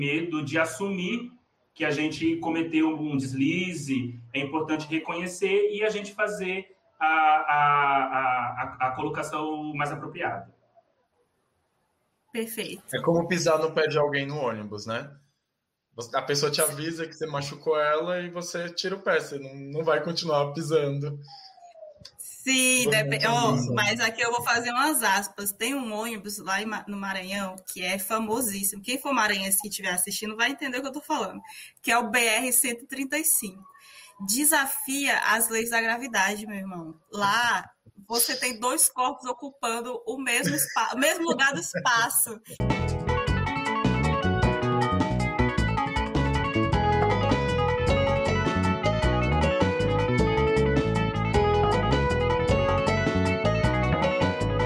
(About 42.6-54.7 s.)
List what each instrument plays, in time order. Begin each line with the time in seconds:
Already playing: nylon-string guitar G#3 E4
42.60 low conga, maracas
42.70 nylon-string guitar E3 B3, clean electric guitar A4, snare, closed hi-hat, high conga, low conga, low agogo
42.79 fingered electric bass E1
42.88 closed hi-hat, maracas
42.99 low conga, maracas
43.07 fingered electric bass E1, clean electric guitar B4, nylon-string guitar B4, closed hi-hat, low agogo
43.17 clean electric guitar C#5
43.27 fingered electric bass F#1, nylon-string guitar F#2, clean electric guitar B4, kick, closed hi-hat, high conga, low conga, maracas
43.37 clean electric guitar A4
43.46 nylon-string guitar C#4, clean electric guitar F#4, closed hi-hat, low conga, low agogo
43.55 clean electric guitar A4, low conga, maracas
43.65 nylon-string guitar A3, clean electric guitar B4, closed hi-hat, low agogo, maracas
43.75 clean electric guitar C#5
43.85 fingered electric bass B1, nylon-string guitar F#3 C#4, clean electric guitar B4, snare, closed hi-hat, high conga, low conga, maracas
43.94 clean electric guitar A4
44.03 fingered electric bass D#2, clean electric guitar F#4, closed hi-hat, low agogo, maracas
44.13 clean electric guitar C#5, low conga
44.23 fingered electric bass F#2, nylon-string guitar F#4, clean electric guitar F#5, closed hi-hat, maracas
44.34 fingered electric bass A1
44.42 fingered electric bass B1, nylon-string guitar B2 D#3 B3 D#4, clean electric guitar B4, kick, closed hi-hat, high conga, low conga, low agogo, maracas
44.47 nylon-string guitar F#4
44.52 maracas
44.62 fingered electric bass B2, nylon-string guitar D#4, clean electric guitar G#4, closed hi-hat
44.72 low conga
44.81 nylon-string guitar B3, clean electric guitar D#5, closed hi-hat, low agogo, maracas
44.91 fingered electric bass F#2, low conga, maracas
45.00 nylon-string guitar D#3 D#4, snare, closed hi-hat, high conga, low conga, low agogo
45.10 fingered electric bass B1, maracas
45.20 clean electric guitar G#4, closed hi-hat, low conga, maracas
45.29 low conga
45.38 fingered electric bass B2, nylon-string guitar F#4, clean electric guitar B4, kick, closed hi-hat, low agogo
45.49 clean electric guitar C#5, maracas
45.58 fingered electric bass A1, nylon-string guitar A2, clean electric guitar B4, kick, closed hi-hat, high conga, low conga, maracas
45.68 clean electric guitar A4, maracas
45.77 nylon-string guitar C#4, clean electric guitar G#4, closed hi-hat, low agogo, maracas
45.86 clean electric guitar A4, low conga, maracas
45.96 nylon-string guitar A3, clean electric guitar B4, kick, closed hi-hat, low agogo, maracas
46.06 muted clean electric guitar stroke, low conga, maracas
46.14 fingered electric bass C#2, nylon-string guitar E3 C#4, clean electric guitar B4, snare, closed hi-hat, high conga, low conga
46.25 clean electric guitar A4, maracas
46.34 fingered electric bass F#1, clean electric guitar B4, closed hi-hat, low agogo, maracas
46.44 clean electric guitar C#5, low conga, maracas
46.53 fingered electric bass A2, nylon-string guitar E4, clean electric guitar C#5, closed hi-hat, maracas
46.63 fingered electric bass F1, maracas
46.72 fingered electric bass E1, nylon-string guitar E2 G#3 B3, steel-string acoustic guitar G#4, clean electric guitar B4, kick, closed hi-hat, high conga, low conga, low agogo, maracas
46.84 clean electric guitar G#4
46.92 nylon-string guitar B3, clean electric guitar B4, closed hi-hat
47.02 fingered electric bass G#1, clean electric guitar G#4, maracas
47.10 nylon-string guitar G#3, steel-string acoustic guitar B4, closed hi-hat, high conga, low agogo
47.21 clean electric guitar G#4, steel-string acoustic guitar C#5
47.30 fingered electric bass C#2, nylon-string guitar E3 G#4, clean electric guitar B4, steel-string acoustic guitar B4, snare, closed hi-hat, low conga, low agogo
47.48 fingered electric bass E1, clean electric guitar B4, closed hi-hat, high conga, maracas
47.58 clean electric guitar G#4, low conga, maracas
47.68 clean electric guitar B4, closed hi-hat, low agogo
47.78 fingered electric bass E1, clean electric guitar A4, low conga
47.87 fingered electric bass F#1, nylon-string guitar F#2 A3 C#4 F#4, steel-string acoustic guitar C#5, kick, closed hi-hat, high conga, low conga, maracas
47.97 clean electric guitar G#4
48.07 fingered electric bass F#1, nylon-string guitar C#4, closed hi-hat, low agogo
48.16 clean electric guitar A4, low conga, maracas
48.25 fingered electric bass F#1, nylon-string guitar A3, steel-string acoustic guitar E5, closed hi-hat, high conga, low conga, low agogo, maracas
48.35 clean electric guitar B4, low conga
48.45 nylon-string guitar F#3 F#4, clean electric guitar A4, snare, closed hi-hat, low conga, maracas
48.55 fingered electric bass F#2
48.63 clean electric guitar A4, closed hi-hat, high conga, low agogo, maracas
48.75 low conga
48.83 fingered electric bass A1, clean electric guitar G#4, steel-string acoustic guitar D#5, closed hi-hat
48.93 clean electric guitar A4
49.02 fingered electric bass B1, nylon-string guitar B2 B3 D#4 F#4, clean electric guitar B4, kick, closed hi-hat, high conga, low conga, low agogo, maracas
49.13 clean electric guitar G#4
49.22 nylon-string guitar D#4, clean electric guitar A4, closed hi-hat
49.31 fingered electric bass D#2, clean electric guitar G#4, low conga, maracas
49.41 nylon-string guitar B3, clean electric guitar B4, steel-string acoustic guitar C#5, closed hi-hat, high conga, low agogo, maracas
49.51 clean electric guitar A4
49.60 fingered electric bass F#2, nylon-string guitar D#3, clean electric guitar B4, steel-string acoustic guitar B4, snare, closed hi-hat, low conga, low agogo
49.71 low conga
49.79 fingered electric bass G#1, nylon-string guitar C#3, clean electric guitar B4, closed hi-hat, high conga, maracas
49.88 clean electric guitar G#4, low conga, maracas
49.98 clean electric guitar B4, closed hi-hat, low agogo
50.08 fingered electric bass B2, clean electric guitar A4, low conga
50.18 fingered electric bass A1, nylon-string guitar A2 A3 C#4 E4, steel-string acoustic guitar A4, kick, closed hi-hat, high conga, low conga, maracas
50.27 clean electric guitar G#4
50.37 fingered electric bass C#2, nylon-string guitar C#4, closed hi-hat, low agogo
50.47 clean electric guitar A4, low conga, maracas
50.56 fingered electric bass C#2, nylon-string guitar A3, closed hi-hat, high conga, low conga, low agogo, maracas
50.66 clean electric guitar B4, low conga
50.76 nylon-string guitar E3 E4, clean electric guitar A4, snare, closed hi-hat, low conga, maracas
50.85 fingered electric bass A1
50.95 clean electric guitar A4, closed hi-hat, high conga, low agogo, maracas
51.07 low conga
51.14 fingered electric bass A1, clean electric guitar G#4, closed hi-hat
51.25 clean electric guitar A4
51.33 fingered electric bass E1, nylon-string guitar E2 G#3 B3, steel-string acoustic guitar G#4, clean electric guitar B4, kick, closed hi-hat, high conga, low conga, low agogo, maracas
51.44 clean electric guitar G#4
51.54 nylon-string guitar B3, clean electric guitar B4, closed hi-hat
51.63 fingered electric bass G#1, clean electric guitar G#4, low conga
51.71 nylon-string guitar G#3, steel-string acoustic guitar B4, clean electric guitar B4, closed hi-hat, high conga, low agogo, maracas
51.82 clean electric guitar G#4
51.91 fingered electric bass C#2, clean electric guitar B4, steel-string acoustic guitar B4, snare, closed hi-hat, low conga, low agogo
52.10 fingered electric bass E1, clean electric guitar B4, closed hi-hat, high conga, maracas
52.20 clean electric guitar G#4, low conga, maracas
52.29 nylon-string guitar E2, clean electric guitar B4, closed hi-hat, low agogo
52.39 fingered electric bass E1, clean electric guitar A4, low conga
52.48 fingered electric bass F#1, nylon-string guitar F#2 A3 C#4 F#4, steel-string acoustic guitar C#5, kick, closed hi-hat, high conga, low conga, maracas
52.58 clean electric guitar G#4, low conga
52.68 fingered electric bass F#1, nylon-string guitar C#4, closed hi-hat, low agogo
52.77 clean electric guitar A4, low conga, maracas
52.86 fingered electric bass F#1, nylon-string guitar A3, steel-string acoustic guitar E5, closed hi-hat, high conga, low conga, low agogo, maracas
52.97 clean electric guitar B4, low conga
53.06 nylon-string guitar F#3 F#4, clean electric guitar A4, snare, closed hi-hat, low conga, maracas
53.14 fingered electric bass F#2
53.25 clean electric guitar A4, closed hi-hat, high conga, low agogo, maracas
53.34 low conga
53.44 fingered electric bass A1, clean electric guitar G#4, steel-string acoustic guitar D#5, closed hi-hat
53.55 clean electric guitar A4
53.63 fingered electric bass B1, nylon-string guitar B2 B3 D#4 F#4, clean electric guitar B4, kick, closed hi-hat, high conga, low conga, low agogo, maracas
53.73 clean electric guitar G#4, maracas
53.82 nylon-string guitar D#4, clean electric guitar F#4, closed hi-hat
53.92 fingered electric bass D#2, clean electric guitar G#4
54.01 nylon-string guitar B3, clean electric guitar B4, steel-string acoustic guitar C#5, closed hi-hat, high conga, low conga, low agogo
54.11 clean electric guitar A4, low conga
54.20 fingered electric bass F#2, nylon-string guitar D#3, clean electric guitar B4, steel-string acoustic guitar B4, snare, closed hi-hat, low conga, low agogo, maracas
54.40 fingered electric bass G#1, nylon-string guitar C#3, muted clean electric guitar stroke, closed hi-hat, high conga, maracas
54.50 clean electric guitar G#4, low conga
54.59 nylon-string guitar B2, clean electric guitar B4, snare, closed hi-hat, low agogo, maracas